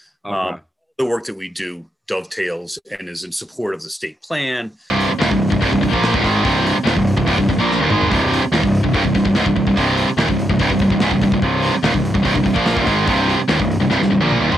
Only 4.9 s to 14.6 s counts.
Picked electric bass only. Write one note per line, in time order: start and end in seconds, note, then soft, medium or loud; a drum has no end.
4.90 5.08 C1 medium
5.09 muted picked electric bass stroke soft
5.20 5.30 D#1 medium
5.32 5.50 C1 medium
5.52 5.61 C1 medium
5.62 5.71 C1 medium
5.74 5.82 C1 medium
5.83 5.93 C1 medium
5.94 6.13 A#1 loud
6.14 6.23 D#1 medium
6.24 6.43 G#1 medium
6.45 6.74 C1 medium
6.75 muted picked electric bass stroke soft
6.85 6.95 D#1 medium
6.97 7.16 C1 medium
7.17 7.27 C1 medium
7.28 7.37 C1 medium
7.39 7.48 C1 medium
7.49 7.57 C1 medium
7.58 7.77 A#1 medium
7.79 7.89 D#1 medium
7.90 8.09 G#1 medium
8.11 8.40 C1 medium
8.42 muted picked electric bass stroke soft
8.52 8.61 D#1 medium
8.64 8.82 C1 medium
8.84 8.93 C1 medium
8.95 9.04 C1 medium
9.05 9.14 C1 medium
9.15 9.24 C1 medium
9.26 9.35 C1 medium
9.36 9.45 C#1 loud
9.46 9.55 C1 medium
9.57 9.66 C1 medium
9.66 9.76 C1 medium
9.77 10.06 C1 loud
10.07 muted picked electric bass stroke soft
10.17 10.27 D#1 medium
10.29 10.48 C1 medium
10.49 10.59 C1 medium
10.60 10.69 C1 medium
10.70 10.79 C1 medium
10.80 10.89 C1 medium
10.91 11.00 C1 medium
11.01 11.10 C#1 loud
11.11 11.21 C1 medium
11.22 11.31 C1 medium
11.31 11.41 C1 medium
11.42 11.71 C1 loud
11.73 muted picked electric bass stroke soft
11.83 11.93 D#1 medium
11.94 12.13 C1 medium
12.15 12.24 C1 medium
12.25 12.35 C1 loud
12.36 12.45 C1 medium
12.45 12.55 C1 medium
12.56 12.75 A#1 loud
12.77 12.86 D#1 medium
12.87 13.06 G#1 medium
13.08 13.37 C1 loud
13.38 muted picked electric bass stroke soft
13.50 13.59 D#1 medium
13.60 13.79 C1 medium
13.80 13.87 C1 medium
13.88 13.98 C1 medium
14.01 14.10 C1 medium
14.10 14.19 C1 medium
14.20 14.39 A#1 medium
14.40 14.50 D#1 medium
14.53 14.58 G#1 loud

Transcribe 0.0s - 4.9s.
Okay. Um, the work that we do dovetails and is in support of the state plan.